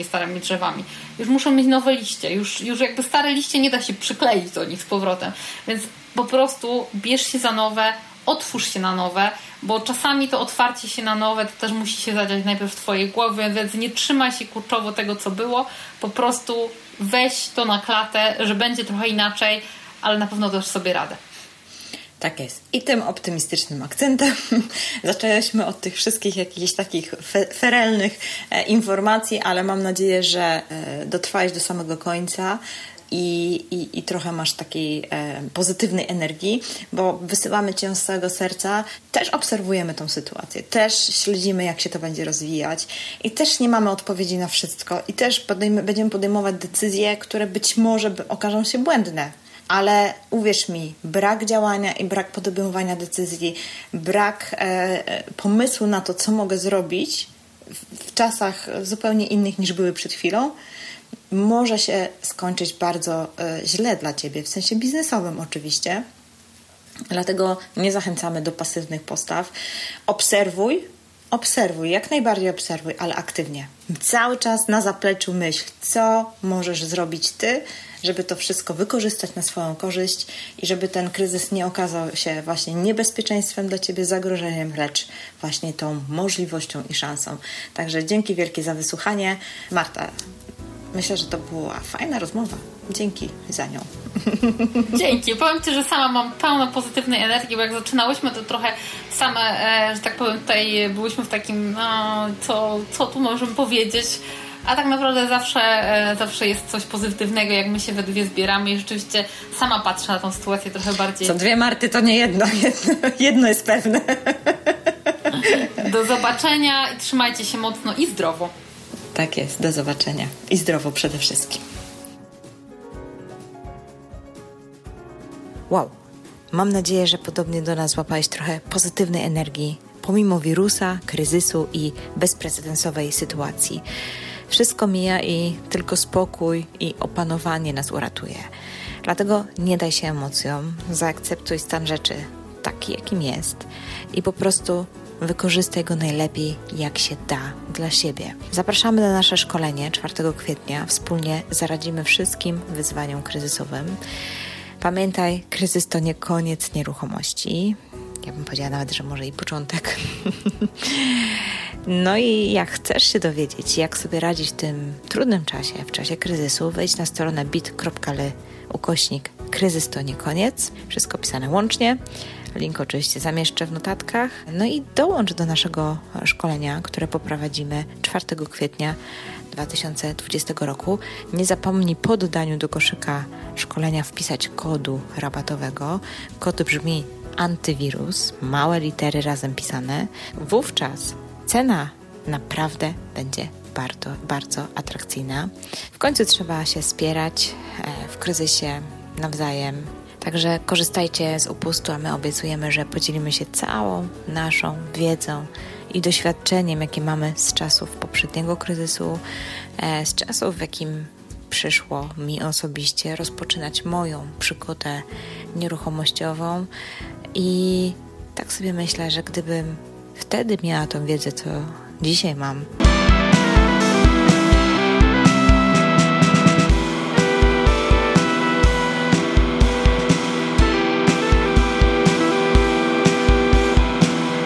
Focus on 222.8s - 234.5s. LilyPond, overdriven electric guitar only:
\new Staff \with { instrumentName = "Overdriven electric guitar" } { \time 4/4 \key e \minor \tempo 4 = 123 <e g b e'>8 <g b e'>8 <e g b e'>4. <g b e'>8 <e g b e'>8 <c g c' e'>8 | <c g c' e'>8 <g c' e'>8 <c g c' e'>4 <e g b e'>8 <g b e'>8 <e g b e'>8 <g b e'>8 | <e b e' g' b'>4 <b e' g' b'>4 <b e' g' b'>8 <e' g' b'>8 <e b e' g' b'>8 <e' g' b'>8 | <e b e' g' b'>4 <b e' g' b'>4 <b e' g' b'>8 <e' g' b'>8 <e b e' g' b'>8 <e' g' b'>8 |
<e b e' g' b'>4 <b e' g' b'>4 <b e' g' b'>8 <e' g' b'>8 <e b e' g' b'>8 <e' g' b'>8 | <e b e' g' b'>4 <b e' g' b'>4 <b e' g' b'>8 <e' g' b'>8 <e b e' g' b'>8 <e' g' b'>8 | }